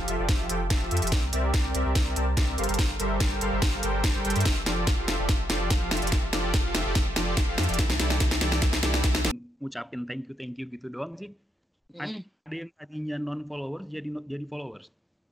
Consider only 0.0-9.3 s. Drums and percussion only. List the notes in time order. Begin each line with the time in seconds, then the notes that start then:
0.08 closed hi-hat
0.29 kick, snare, closed hi-hat
0.49 closed hi-hat
0.70 kick, snare, closed hi-hat
0.91 closed hi-hat
0.97 closed hi-hat
1.02 closed hi-hat
1.07 closed hi-hat
1.12 kick, snare, closed hi-hat
1.33 closed hi-hat
1.54 kick, snare, closed hi-hat
1.75 closed hi-hat
1.95 kick, snare, closed hi-hat
2.16 closed hi-hat
2.37 kick, snare, closed hi-hat
2.58 closed hi-hat
2.64 closed hi-hat
2.69 closed hi-hat
2.74 closed hi-hat
2.79 kick, snare, closed hi-hat
3.00 closed hi-hat
3.20 kick, snare, closed hi-hat
3.41 closed hi-hat
3.62 kick, snare, closed hi-hat
3.83 closed hi-hat
4.04 kick, snare, closed hi-hat
4.25 closed hi-hat
4.30 closed hi-hat
4.36 closed hi-hat
4.40 closed hi-hat
4.45 kick, snare, closed hi-hat
4.66 snare, closed hi-hat
4.87 kick, snare, closed hi-hat
5.08 snare, closed hi-hat
5.29 kick, snare, closed hi-hat
5.50 snare, closed hi-hat
5.70 kick, snare, closed hi-hat
5.91 snare, closed hi-hat
5.97 closed hi-hat
6.02 closed hi-hat
6.07 closed hi-hat
6.12 kick, snare, closed hi-hat
6.33 snare, closed hi-hat
6.54 kick, snare, closed hi-hat
6.75 snare, closed hi-hat
6.95 kick, snare, closed hi-hat
7.16 snare, closed hi-hat
7.37 kick, snare, closed hi-hat
7.58 snare, closed hi-hat
7.63 closed hi-hat
7.69 closed hi-hat
7.74 closed hi-hat
7.79 kick, snare, closed hi-hat
7.90 snare
8.00 snare, closed hi-hat
8.10 snare
8.20 kick, snare, closed hi-hat
8.31 snare
8.41 snare, closed hi-hat
8.52 snare
8.62 kick, snare, closed hi-hat
8.73 snare
8.83 snare, closed hi-hat
8.94 snare
9.04 kick, snare, closed hi-hat
9.15 snare
9.25 snare, closed hi-hat